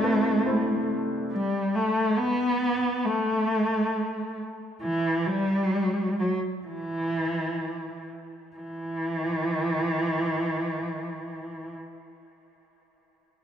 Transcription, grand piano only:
Already playing: C2 C3 A3 C4 E4 C5 D5
0.02 A3 C4 E4 B4
0.45 A3 C4 E4 C5

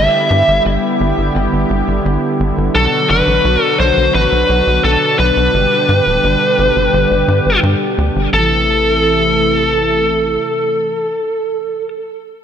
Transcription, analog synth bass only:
0.31 G2
0.48 G1
0.66 G1
1.01 G1
1.18 G1
1.35 G1
1.53 G1
1.70 G1
1.88 G1
2.05 G1
2.40 G1
2.58 G1
2.75 B1
3.10 F#1
3.27 A1
3.45 B1
3.79 B1
3.97 B1
4.15 A1
4.32 B1
4.49 B1
4.67 B1
4.84 B1
5.19 B1
5.37 B1
5.54 G1
5.89 G2
6.06 D1
6.24 G1
6.59 G1
6.76 G1
6.93 G1
7.11 G1
7.28 G2
7.46 G1
7.63 G2
7.98 D2
8.16 G1
8.33 A1

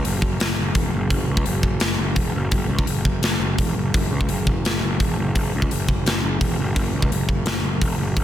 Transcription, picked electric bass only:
0.05 F#1
0.41 F#1
0.59 F#1
0.75 E1
0.94 F#1
1.11 F#1
1.28 C#2
1.46 F#1
1.81 F#1
1.99 F#1
2.17 E1
2.35 F#1
2.53 F#1
2.68 C#2
2.87 F#1
3.22 F#1
3.40 F#1
3.58 E1
3.76 F#1
3.94 F#1
4.12 C#2
4.29 F#1
4.65 F#1
4.83 F#1
5.01 E1
5.19 F#1
5.36 F#1
5.55 C#2
5.73 F#1
6.06 F#1
6.23 F#1
6.41 E1
6.59 F#1
6.76 F#1
6.94 C#2
7.12 F#1
7.47 F#1
7.63 F#1
7.82 E1
7.98 F#1
8.17 F#1

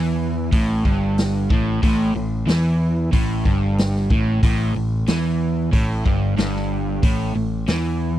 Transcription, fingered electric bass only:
Already playing: E2
0.52 A1
0.85 G1
1.50 A1
1.83 A1
2.15 A1
2.48 E2
3.13 A1
3.45 G1
4.10 A1
4.43 A1
4.76 A1
5.08 E2
5.73 A1
6.06 G1
6.38 G1
7.03 A1
7.36 A1
7.68 E2

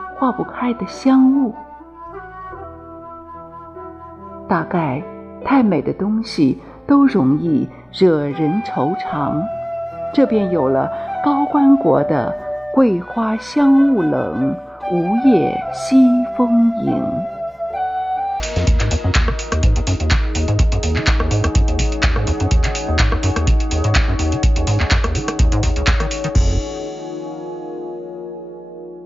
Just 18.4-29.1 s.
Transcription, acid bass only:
18.56 F2
18.67 D#2
18.80 G#2
18.91 D#2
19.04 F#2
19.15 D#2
19.28 F#3
19.52 D#2
19.63 G#2
19.76 D#2
19.87 F#2
20.00 D#2
20.11 F#3
20.35 D#2
20.48 G#2
20.59 D#2
20.72 F#2
20.83 D#2
20.96 F#3
21.20 D#2
21.31 G#2
21.44 D#2
21.55 F#2
21.68 D#2
21.79 F#3
22.03 D#2
22.16 G#2
22.27 D#2
22.40 F#2
22.51 D#2
22.64 F#3
22.88 D#2
22.99 G#2
23.12 D#2
23.23 F#2
23.36 D#2
23.47 F#3
23.71 D#2
23.84 G#2
23.95 D#2
24.08 F#2
24.19 D#2
24.32 F#3
24.56 D#2
24.67 G#2
24.80 D#2
24.91 F#2
25.04 D#2
25.15 F#3
25.39 D#2
25.52 G#2
25.63 D#2
25.76 C#2
25.87 D#2
26.00 D#3
26.24 D#3
26.35 F2

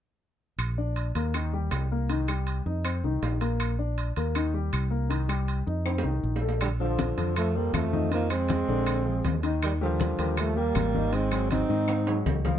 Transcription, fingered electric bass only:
0.58 A#1
1.15 D#2
1.71 C2
2.66 F2
3.04 C2
3.22 A#1
4.17 D#2
4.73 C2
5.67 F2
6.04 C2
6.23 A#1
7.17 F2
7.74 F2
8.68 A#1
9.24 D#2
10.19 D#2
10.75 G#1
11.69 G#2
12.26 C#2

